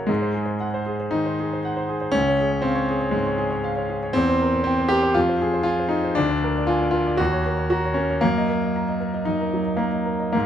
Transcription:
Already playing: F#2 C#3 F#3 A#3 C4 A#4 C#5 F#5
0.07 G#2 G#3
0.22 C5
0.34 G#4
0.45 C5
0.60 F#5
0.74 C5
0.86 G#4
1.00 C5
1.11 D#3 D#4
1.26 C5
1.40 G#4
1.53 C5
1.65 F#5
1.77 C5
1.89 G#4
2.01 C5
2.12 C#2 C#4
2.28 C#5
2.40 G#4
2.62 C4 F5
2.75 C#5
2.89 G#4
3.01 C#5
3.11 G#2 G#3
3.26 C#5
3.38 G#4
3.50 C#5
3.64 F5
3.77 C#5
3.90 G#4
4.03 C#5
4.13 E2 C4
4.29 C5
4.42 A#4
4.53 C5
4.64 C4 G5
4.78 C5
4.88 G4 A#4
5.03 C5
5.14 F2 F4
5.29 C5
5.42 G#4
5.54 C5
5.63 F4 G#5
5.79 C5
5.89 D#4 G#4
6.04 C5
6.15 D2 D4
6.31 D5
6.44 A#4
6.58 D5
6.67 F4 G#5
6.81 D5
6.91 F4 A#4
7.07 D5
7.17 D#2 F#4
7.33 C#5
7.46 A#4
7.59 C#5
7.70 F#4 A#5
7.85 C#5
7.94 C#4 A#4
8.10 C#5
8.21 F#2 A#3
8.38 D#5
8.50 A#4
8.63 D#5
8.76 A#5
8.89 D#5
9.00 A#4
9.14 D#5
9.25 F#2 D#4
9.41 A#4
9.54 F#3
9.66 D#5
9.77 A#3 A#5
9.92 D#5
10.06 A#4
10.20 D#5
10.32 G#2 A#3

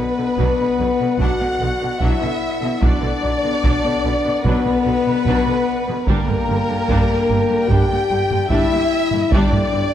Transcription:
Already playing: B3 B4 D5 F#5
0.17 B2 D3 B3
0.37 B1 B2 F#3 D4, taiko
0.59 B2 D3 B3
0.78 B1 B2 D3 F#3
0.99 B2 D3 B3
1.18 B1 B2 F#3 D4 F#4 F#5, taiko
1.40 B2 D3 B3
1.59 B1 B2 D3 F#3
1.81 B2 D3 B3
2.00 B1 B2 F#3 D4 E4 E5, taiko
2.20 B2 D3 B3
2.61 B2 D3 B3
2.80 B1 B2 F#3 B3 D4 B4 D5 F#5, taiko
3.01 B2 D3 B3
3.20 B1 B2 D3 F#3
3.42 B2 D3 B3
3.63 B1 B2 F#3 D4, taiko
3.84 B2 D3 B3
4.04 B1 B2 D3 F#3
4.25 B2 D3 B3
4.44 B1 B2 F#3 B3 D4 B4, taiko
4.65 B2 D3 B3
4.85 B1 B2 D3 F#3
5.06 B2 D3 B3
5.25 B1 B2 F#3 D4, taiko
5.47 B2 D3 B3
5.88 B2 D3 B3
6.07 G1 G2 G3 A#3 D4 G4 A#4 D5 G5, taiko
6.28 G2 D3 A#3, taiko low-mid
6.48 G1 G2 D3 G3
6.69 G2 D3 A#3
6.88 G1 G2 G3 D4, taiko
7.10 G2 D3 A#3
7.29 G1 G2 D3 G3
7.50 G2 D3 A#3
7.69 G1 G2 G3 D4 G4 G5, taiko
7.89 G2 D3 A#3
8.10 G1 G2 D3 G3
8.31 G2 D3 A#3, taiko low-mid
8.50 G1 G2 G3 D4 E4 E5, taiko
8.71 G2 D3 A#3
9.12 G2 D3 A#3, taiko low-mid
9.31 G1 G2 G3 D4 G4 D5 G5, taiko
9.51 G2 D3 A#3, taiko low-mid
9.72 G1 G2 D3 G3

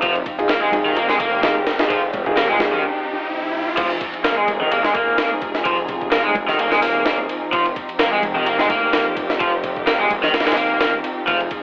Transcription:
Already playing: F3 C4 D#4
0.02 F1 F3 G4, kick, ride, riser
0.15 ride
0.26 kick, ride
0.39 D#4 F4 G#4, ride
0.49 A#3, snare, ride
0.62 G#3
0.72 F1 D#4 F4 G#4, ride, high conga
0.85 D#3, low conga
0.96 A#3, ride
1.09 G#3, snare
1.19 A#3, kick, ride
1.43 F1 A#3 D#4 F4 G#4, snare, ride
1.67 snare, ride
1.79 D#4 F4 G#4, snare, ride
1.90 F3, kick, ride
2.13 kick, ride, high conga
2.26 D#4 F4 G#4, kick
2.37 A#3, snare, ride
2.49 G#3
2.59 F1 D#4 F4 G#4, snare, ride, high conga
2.73 D#3, low conga
3.77 F1 F3 C4 D#4 G#4, kick, crash, ride
3.90 ride
4.01 kick, ride
4.14 ride
4.24 A#3, snare, ride
4.37 G#3
4.48 F1, ride, high conga
4.61 D#3, low conga
4.71 A#3, ride
4.84 G#3, snare
4.95 A#3, kick, ride
5.18 F1 A#3, snare, ride
5.42 kick, ride
5.55 snare
5.65 F3, kick, ride
5.89 kick, ride
6.01 kick
6.12 A#3, snare, ride
6.24 G#3
6.35 F1, kick, ride, high conga
6.48 D#3, snare, low conga
6.59 A#3, ride
6.72 G#3, snare
6.82 D#1 A#3, open hi-hat
7.06 A#3, snare, ride
7.29 ride
7.53 F1 F3 G4, kick, ride
7.66 ride
7.76 kick, ride
7.89 ride
7.99 A#3, snare, ride
8.12 G#3
8.23 F1, ride, high conga
8.35 D#3, low conga
8.46 A#3, ride
8.59 G#3, snare
8.70 A#3, kick, ride
8.93 F1 A#3, snare, ride
9.17 kick, ride
9.30 snare
9.40 F3, kick, ride
9.64 kick, ride
9.76 kick
9.87 A#3, snare, ride
9.99 G#3
10.10 F1, kick, ride, high conga
10.23 D#3, snare, low conga
10.34 A#3, snare, ride
10.40 snare, ride
10.46 G#3, snare, ride
10.52 snare, ride
10.57 D#1 A#3, open hi-hat
10.80 A#3, snare, ride
11.04 ride
11.27 F1 F3 G#4, kick, ride
11.40 ride
11.51 kick, ride

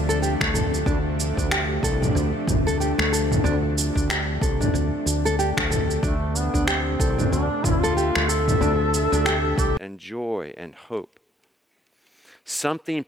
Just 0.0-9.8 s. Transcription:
Already playing: D2 C3 F3 A3 D4
0.09 A4, cabasa
0.22 G4, cabasa
0.41 D2 A3, finger snap, kick
0.54 A4, mid tom, cabasa
0.74 cabasa
0.86 D2 D4, kick, cabasa
1.20 cabasa
1.37 D2 D4, kick, cabasa
1.51 G4, finger snap, cabasa
1.83 C2 A4, kick, cabasa
2.02 D4, mid tom, cabasa
2.15 D2, cabasa
2.47 D2, kick, mid tom, cabasa
2.67 A4, cabasa
2.80 G4, cabasa
2.98 D2 A3, finger snap
3.13 A4, cabasa
3.32 mid tom, cabasa
3.44 D2 D4, cabasa
3.78 cabasa
3.95 D2 D4, kick, cabasa
4.09 G4, finger snap, cabasa
4.41 C2 A4, kick, cabasa
4.60 D4, mid tom, cabasa
4.74 D2, cabasa
5.06 D2, cabasa
5.25 A4, cabasa
5.39 G4, cabasa
5.57 D2 A3, finger snap, kick
5.71 A4, mid tom, cabasa
5.91 cabasa
6.03 D2 A3 D4 E5, kick, cabasa
6.35 B3, cabasa
6.54 D2 D4, kick, cabasa
6.67 C4 G4, finger snap, cabasa
7.00 C2 A4, kick, cabasa
7.19 D4, mid tom, cabasa
7.32 D2 D4, cabasa
7.64 D2 F4, kick, mid tom, cabasa
7.72 E4
7.80 F4 A4
7.84 cabasa
7.97 G4, cabasa
8.15 D2 A3, finger snap
8.28 A4, cabasa
8.48 mid tom, cabasa
8.61 D2 D4, cabasa
8.94 cabasa
9.12 D2 D4, cabasa
9.25 G4, finger snap, cabasa
9.57 C2 G4 A4, kick, cabasa

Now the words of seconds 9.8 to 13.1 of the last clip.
and joy and hope. Something